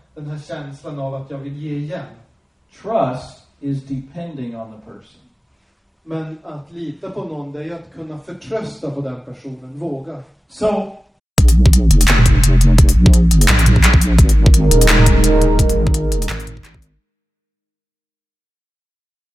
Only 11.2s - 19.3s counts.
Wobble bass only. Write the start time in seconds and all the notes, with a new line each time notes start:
11.38 A#1
11.90 F1
12.96 A#1
13.48 A#1
14.19 G#1
14.71 D#1
15.77 G#1
16.29 G#1
16.64 G#1